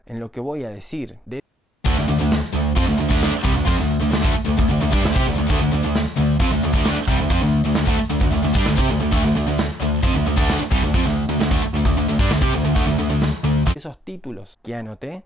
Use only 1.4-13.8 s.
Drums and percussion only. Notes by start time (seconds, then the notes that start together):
1.86 kick, open hi-hat
1.98 snare
2.08 open hi-hat
2.31 snare, open hi-hat
2.53 open hi-hat
2.77 kick, open hi-hat
3.00 open hi-hat
3.11 kick
3.22 snare, open hi-hat
3.45 kick, open hi-hat
3.67 kick, open hi-hat
3.80 snare
3.91 open hi-hat
4.13 snare, open hi-hat
4.24 kick
4.36 open hi-hat
4.59 kick, open hi-hat
4.82 open hi-hat
4.93 kick
5.04 snare, open hi-hat
5.16 kick, snare
5.28 open hi-hat
5.50 kick, open hi-hat
5.72 open hi-hat
5.95 snare, open hi-hat
6.17 open hi-hat
6.39 kick, open hi-hat
6.62 open hi-hat
6.74 kick
6.85 snare, open hi-hat
6.97 snare
7.07 kick, open hi-hat
7.30 kick, open hi-hat
7.52 open hi-hat
7.74 snare, open hi-hat
7.87 kick
7.98 open hi-hat
8.21 kick, open hi-hat
8.42 open hi-hat
8.55 kick
8.65 snare, open hi-hat
8.78 kick, snare
8.89 open hi-hat
9.12 kick, open hi-hat
9.25 snare
9.35 open hi-hat
9.58 snare, open hi-hat
9.81 open hi-hat
10.03 kick, open hi-hat
10.27 open hi-hat
10.38 kick
10.49 snare, open hi-hat
10.62 snare
10.72 kick, open hi-hat
10.94 kick, open hi-hat
11.07 snare
11.17 open hi-hat
11.41 snare, open hi-hat
11.51 kick
11.63 open hi-hat
11.85 kick, open hi-hat
12.08 open hi-hat
12.19 kick
12.30 snare, open hi-hat
12.42 kick, snare
12.54 open hi-hat
12.76 kick, open hi-hat
12.98 open hi-hat
13.21 snare, open hi-hat
13.45 open hi-hat
13.66 kick, open hi-hat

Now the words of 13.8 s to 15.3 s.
esos títulos que anoté,